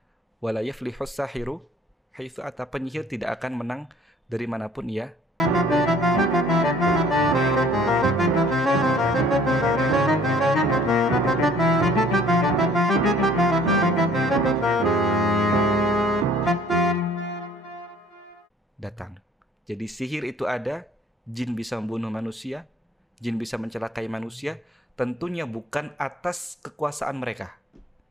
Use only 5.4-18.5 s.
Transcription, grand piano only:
X:1
M:4/4
L:1/16
Q:1/4=128
K:Fm
V:1 name="Grand piano" clef=bass
[=B,,,=B,,F,=B,=DG]6 [B,,,B,,F,B,DG]6 [B,,,B,,F,B,DG]2 z/2 =A,,,/2 _B,,,/2 =B,,,/2 | [C,,C,F,G,CG]6 [G,,,G,,F,G,CG]2 [C,,C,=E,G,CG]2 z2 [G,,,G,,E,G,CG]2 z/2 B,,,/2 =B,,,/2 C,,/2 | [D,,D,E,A,DF]6 [A,,,A,,E,A,DF]6 [D,,D,E,A,DF]2 z2 | [=B,,,=B,,=D,G,=B,F]6 [B,,,B,,D,G,B,F]6 [B,,,B,,D,G,B,F]2 z2 |
[C,,C,=E,B,CG]6 [G,,,G,,E,B,CG]6 [C,,C,E,B,CG]2 z2 | [F,,F,A,CG]6 [C,,C,F,A,CG]6 [C,,C,=E,B,CG]2 z2 | [F,,A,FG]2 z12 z2 |]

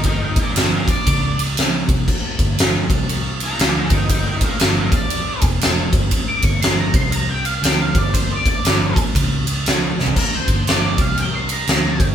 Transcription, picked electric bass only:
X:1
M:4/4
L:1/8
Q:"Swing" 1/4=119
K:Gm
V:1 name="Picked electric bass" clef=bass
G,,, B,,, G,,, B,,, ^C,,3 =C,, | z G,,,2 C,,3 D,, G,,,- | G,,, B,,, G,,, B,,,2 F,,,2 G,,, | z G,,,2 C,,3 D,, G,,,- |
G,,, B,,, G,,, B,,, ^C,,3 =C,, | z G,,,2 C,,3 D,, G,,, |]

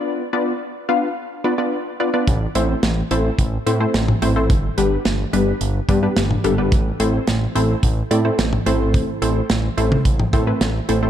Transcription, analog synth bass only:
X:1
M:4/4
L:1/8
Q:1/4=108
K:Am
V:1 name="Analog synth bass" clef=bass
z8 | A,,, A,,, A,,, A,,, A,,, A,, A,,, A,,, | G,,, G,,, G,,, G,,, G,,, G,, G,,, G,,, | A,,, A,,, A,,, A,,, A,,, A,, A,,, A,,,- |
A,,, A,,, A,,, A,,, A,,, A,, A,,, A,,, |]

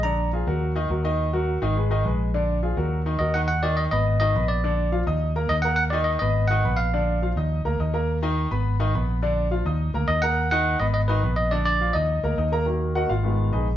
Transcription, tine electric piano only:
X:1
M:4/4
L:1/8
Q:1/4=209
K:Ebm
V:1 name="Tine electric piano"
b2 z6 | z8 | z6 e g | g =d e e2 e2 d- |
=d3 z3 e g | g =d e e2 g2 f- | f3 z4 z | z8 |
z6 e g- | g g2 e e c2 e | =d d2 e4 z | z8 |]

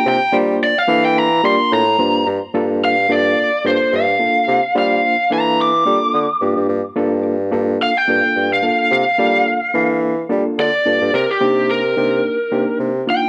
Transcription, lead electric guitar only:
X:1
M:4/4
L:1/16
Q:"Swing 16ths" 1/4=108
K:Gdor
V:1 name="Lead electric guitar"
g2 z2 d f2 g b2 c'2 b4 | z4 f2 d4 c2 f4- | f2 f4 b2 d'8- | d'4 z4 f g4 f3 |
f8 z4 d4 | B G3 B8 z2 g2 |]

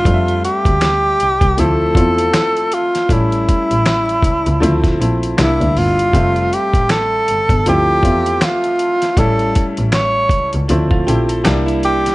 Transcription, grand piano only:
X:1
M:4/4
L:1/8
Q:"Swing 16ths" 1/4=79
K:F
V:1 name="Grand piano"
[G,A,CDe]3 z [F,A,CE] [A,CEF]2 z | [G,A,^CE]3 z [F,A,=CE] [F,A,CE] [G,B,DE]2 | [G,A,Ce]3 z [F,A,CE] [A,CFe]2 z | [G,A,^CE]3 z [F,A,=CE] [F,A,CE] [G,B,DE]2 |]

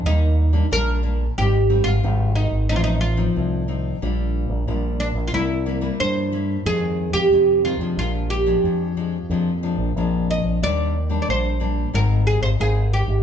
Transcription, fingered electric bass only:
X:1
M:4/4
L:1/16
Q:1/4=91
K:Eb
V:1 name="Fingered electric bass" clef=bass
E,,4 B,,,4 A,,,3 A,,, A,,,3 A,,, | =A,,,4 C,,4 B,,,3 B,,, B,,,3 B,,, | C,,4 G,,4 F,,3 F,, F,,3 F,, | B,,,4 F,,4 F,,3 B,,, B,,,3 B,,, |
E,,4 B,,,4 A,,,3 A,,, A,,,3 A,,, |]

